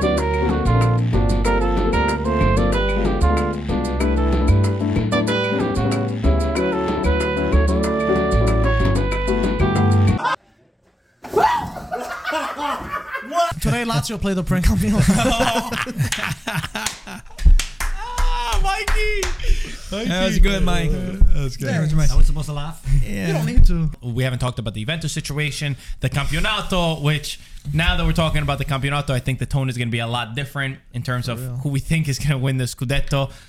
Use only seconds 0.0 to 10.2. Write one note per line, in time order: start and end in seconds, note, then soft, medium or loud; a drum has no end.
0.00 0.60 D2 medium
0.00 0.19 B3 medium
0.00 0.17 C#4 medium
0.00 0.17 E4 medium
0.00 0.18 F#4 medium
0.00 0.20 D5 loud
0.00 high bongo soft
0.00 high conga medium
0.00 short guiro medium
0.00 maracas medium
0.17 0.51 F#3 medium
0.17 0.51 A#4 loud
0.17 high bongo medium
0.17 high conga soft
0.17 long guiro medium
0.17 maracas medium
0.33 high bongo soft
0.33 high conga soft
0.33 claves medium
0.33 maracas soft
0.41 0.63 A#3 medium
0.41 0.64 C4 medium
0.41 0.64 F#4 medium
0.49 0.65 D3 medium
0.49 0.66 F#4 medium
0.49 high bongo medium
0.49 high conga medium
0.49 short guiro medium
0.49 maracas soft
0.65 1.10 A#1 loud
0.65 0.95 D3 medium
0.65 0.95 F4 loud
0.65 high conga soft
0.65 short guiro medium
0.65 maracas medium
0.73 1.01 A#3 medium
0.73 1.01 C4 medium
0.73 1.01 D4 medium
0.81 high bongo medium
0.81 high conga soft
0.81 long guiro medium
0.81 claves medium
0.81 maracas medium
0.98 high conga soft
0.98 maracas soft
1.12 1.87 G1 medium
1.12 1.43 A#2 medium
1.12 1.35 A#3 medium
1.12 1.35 C4 medium
1.12 1.43 D4 medium
1.12 1.36 F#4 medium
1.12 high bongo soft
1.12 low bongo medium
1.12 short guiro medium
1.12 maracas soft
1.29 high bongo soft
1.29 high conga medium
1.29 short guiro medium
1.29 maracas medium
1.45 1.60 G3 medium
1.45 1.73 A#3 medium
1.45 1.73 C4 medium
1.45 1.73 F4 medium
1.45 1.73 A4 medium
1.45 1.60 A#4 loud
1.45 high bongo medium
1.45 high conga soft
1.45 long guiro medium
1.45 claves medium
1.45 maracas medium
1.60 1.90 F3 medium
1.60 1.91 A4 medium
1.60 high bongo soft
1.60 high conga soft
1.60 maracas soft
1.77 high bongo medium
1.77 high conga loud
1.77 short guiro medium
1.77 maracas soft
1.84 2.12 A#3 medium
1.84 2.13 C4 medium
1.84 2.13 F4 medium
1.84 2.13 A4 medium
1.92 2.38 D2 medium
1.92 2.16 G3 medium
1.92 2.16 A#4 loud
1.92 short guiro medium
1.92 claves medium
1.92 maracas medium
2.08 high bongo medium
2.08 high conga soft
2.08 long guiro medium
2.08 maracas medium
2.17 2.26 G3 medium
2.17 2.26 A#4 medium
2.24 2.59 A3 medium
2.24 2.47 A#3 medium
2.24 2.47 C4 medium
2.24 2.47 F4 medium
2.24 2.47 A#4 medium
2.24 2.59 C5 loud
2.24 high conga soft
2.24 maracas soft
2.40 3.15 G1 medium
2.40 high bongo soft
2.40 low bongo medium
2.40 high conga medium
2.40 short guiro medium
2.40 claves medium
2.40 maracas soft
2.56 2.73 A#3 medium
2.56 2.72 A#3 medium
2.56 2.73 C4 medium
2.56 2.73 F4 medium
2.56 2.73 A4 medium
2.56 2.72 D5 loud
2.56 high bongo soft
2.56 high conga medium
2.56 short guiro medium
2.56 maracas medium
2.72 3.06 G3 medium
2.72 3.07 B4 loud
2.72 high bongo medium
2.72 long guiro medium
2.72 maracas medium
2.89 high bongo soft
2.89 high conga soft
2.89 claves medium
2.89 maracas soft
2.96 3.19 G#3 medium
2.96 3.19 B3 medium
2.96 3.19 F4 medium
3.05 3.20 D3 medium
3.05 3.21 G4 medium
3.05 high bongo medium
3.05 high conga medium
3.05 short guiro medium
3.05 maracas soft
3.21 3.65 D2 loud
3.21 3.51 D3 medium
3.21 3.51 F4 medium
3.21 high conga soft
3.21 short guiro medium
3.21 maracas medium
3.29 3.57 G#3 medium
3.29 3.57 B3 medium
3.29 3.57 F4 medium
3.37 high bongo medium
3.37 high conga soft
3.37 long guiro medium
3.37 claves medium
3.37 maracas medium
3.53 high conga soft
3.53 maracas soft
3.68 4.43 C2 medium
3.68 4.02 B2 medium
3.68 3.91 G#3 medium
3.68 3.91 B3 medium
3.68 4.02 D4 medium
3.68 3.91 F4 medium
3.68 high bongo soft
3.68 low bongo medium
3.68 short guiro medium
3.68 maracas soft
3.85 high bongo soft
3.85 short guiro medium
3.85 maracas medium
4.00 4.16 G3 medium
4.00 4.28 A3 medium
4.00 4.28 D4 medium
4.00 4.29 E4 medium
4.00 4.17 B4 loud
4.00 high bongo medium
4.00 high conga soft
4.00 long guiro medium
4.00 claves medium
4.00 maracas medium
4.16 4.50 E3 medium
4.16 4.50 A4 medium
4.16 high bongo soft
4.16 high conga soft
4.16 maracas soft
4.32 high bongo medium
4.32 high conga medium
4.32 short guiro medium
4.32 maracas soft
4.40 4.68 A3 medium
4.40 4.68 D4 medium
4.40 4.69 E4 medium
4.48 4.93 G2 loud
4.48 4.80 G3 medium
4.48 4.81 B4 medium
4.48 short guiro medium
4.48 claves medium
4.48 maracas medium
4.64 high bongo medium
4.64 high conga soft
4.64 long guiro medium
4.64 maracas medium
4.80 5.02 A3 medium
4.80 5.03 D4 medium
4.80 5.03 E4 medium
4.80 high conga soft
4.80 maracas soft
4.95 5.71 A2 medium
4.95 high bongo soft
4.95 low bongo medium
4.95 high conga medium
4.95 short guiro medium
4.95 claves medium
4.95 maracas soft
5.11 5.28 A3 medium
5.11 5.20 B3 medium
5.11 5.28 D4 medium
5.11 5.28 E4 medium
5.11 5.19 D5 loud
5.11 high bongo soft
5.11 high conga medium
5.11 short guiro medium
5.11 maracas medium
5.27 5.62 G3 medium
5.27 5.61 B4 loud
5.27 high bongo medium
5.27 high conga soft
5.27 long guiro medium
5.27 maracas medium
5.44 high bongo soft
5.44 high conga soft
5.44 claves medium
5.44 maracas soft
5.51 5.74 G3 medium
5.51 5.75 B3 medium
5.51 5.75 C#4 medium
5.60 5.75 E3 medium
5.60 5.75 G4 loud
5.60 high bongo medium
5.60 high conga medium
5.60 short guiro medium
5.60 maracas soft
5.75 6.21 A2 medium
5.75 6.06 C#3 medium
5.75 6.06 F#4 medium
5.75 high conga soft
5.75 short guiro medium
5.75 maracas medium
5.83 6.12 G3 medium
5.83 6.12 B3 medium
5.83 6.12 C#4 medium
5.91 high bongo medium
5.91 high conga soft
5.91 long guiro medium
5.91 claves medium
5.91 maracas medium
6.08 high conga soft
6.08 maracas soft
6.24 6.98 D2 medium
6.24 6.58 C#3 medium
6.24 6.46 G3 medium
6.24 6.46 B3 medium
6.24 6.47 C#4 medium
6.24 6.58 E4 medium
6.24 high bongo soft
6.24 low bongo medium
6.24 short guiro medium
6.24 maracas soft
6.40 high bongo soft
6.40 short guiro medium
6.40 maracas medium
6.55 6.84 F#3 medium
6.55 6.72 F#3 medium
6.55 6.84 C#4 medium
6.55 6.84 E4 medium
6.55 6.74 B4 loud
6.55 high bongo medium
6.55 high conga soft
6.55 long guiro medium
6.55 claves medium
6.55 maracas medium
6.72 7.03 F#3 medium
6.72 7.04 A4 medium
6.72 high bongo soft
6.72 high conga soft
6.72 maracas soft
6.88 high bongo medium
6.88 high conga medium
6.88 short guiro medium
6.88 maracas soft
6.95 7.24 F#3 medium
6.95 7.24 C#4 medium
6.95 7.24 E4 medium
7.04 7.49 D2 loud
7.04 7.54 F#3 medium
7.04 7.54 B4 loud
7.04 short guiro medium
7.04 claves medium
7.04 maracas medium
7.20 high bongo medium
7.20 high conga soft
7.20 long guiro medium
7.20 maracas medium
7.36 7.58 F#3 medium
7.36 7.59 C#4 medium
7.36 7.59 E4 medium
7.36 high conga soft
7.36 maracas soft
7.52 8.27 D2 medium
7.52 7.67 A3 medium
7.52 7.68 C#5 medium
7.52 high bongo soft
7.52 low bongo medium
7.52 high conga medium
7.52 short guiro medium
7.52 claves medium
7.52 maracas soft
7.67 7.96 F#3 medium
7.67 8.75 A3 medium
7.67 7.96 C#4 medium
7.67 7.96 E4 medium
7.67 8.60 D5 medium
7.67 high bongo soft
7.67 high conga medium
7.67 short guiro medium
7.67 maracas medium
7.83 high bongo medium
7.83 high conga soft
7.83 long guiro medium
7.83 maracas medium
7.99 high bongo soft
7.99 high conga soft
7.99 claves medium
7.99 maracas soft
8.08 8.30 F#3 medium
8.08 8.30 C#4 medium
8.08 8.31 F#4 loud
8.16 high bongo medium
8.16 high conga medium
8.16 short guiro medium
8.16 maracas soft
8.31 8.77 A1 loud
8.31 high conga soft
8.31 short guiro medium
8.31 maracas medium
8.40 8.68 F#3 medium
8.40 8.68 C#4 medium
8.40 8.68 E4 medium
8.47 high bongo medium
8.47 high conga soft
8.47 long guiro medium
8.47 claves medium
8.47 maracas medium
8.63 8.94 C#5 loud
8.63 high bongo loud
8.63 high conga soft
8.63 maracas soft
8.79 9.54 G1 medium
8.79 9.02 F#3 medium
8.79 9.02 C#4 medium
8.79 9.02 E4 medium
8.79 high conga soft
8.79 short guiro medium
8.79 maracas soft
8.85 low bongo medium
8.95 9.56 B4 loud
8.95 low bongo loud
8.95 short guiro medium
8.95 maracas medium
9.12 high bongo medium
9.12 high conga soft
9.12 long guiro medium
9.12 claves medium
9.12 maracas medium
9.27 9.50 A3 medium
9.27 9.50 B3 medium
9.27 9.50 E4 medium
9.27 9.50 F#4 medium
9.27 high bongo soft
9.27 high conga soft
9.27 maracas medium
9.43 high bongo medium
9.43 high conga medium
9.43 short guiro medium
9.43 maracas medium
9.59 10.04 G2 loud
9.59 9.71 A3 medium
9.59 9.71 B3 medium
9.59 9.71 E4 medium
9.59 9.71 F#4 medium
9.59 10.09 G4 loud
9.59 high conga soft
9.59 low conga medium
9.59 short guiro medium
9.59 claves medium
9.59 maracas soft
9.75 10.15 A3 medium
9.75 10.15 B3 medium
9.75 10.15 E4 medium
9.75 10.15 F#5 medium
9.75 high bongo medium
9.75 high conga soft
9.75 low conga medium
9.75 long guiro medium
9.75 maracas medium
9.91 high bongo soft
9.91 high conga soft
9.91 maracas medium
10.07 10.18 B1 medium
10.07 10.18 F#4 medium
10.07 high bongo soft
10.07 low bongo medium
10.07 high conga medium
10.07 short guiro medium
10.07 claves medium
10.07 maracas medium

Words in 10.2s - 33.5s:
Today Lazio played the prank on me. Ah, Mikey! That was good, Mike. That's good. That was my- I was supposed to laugh. You don't need to. We haven't talked about the Juventus situation, the Campionato, which now that we're talking about the Campionato, I think the tone is going to be a lot different in terms of who we think is going to win the Scudetto.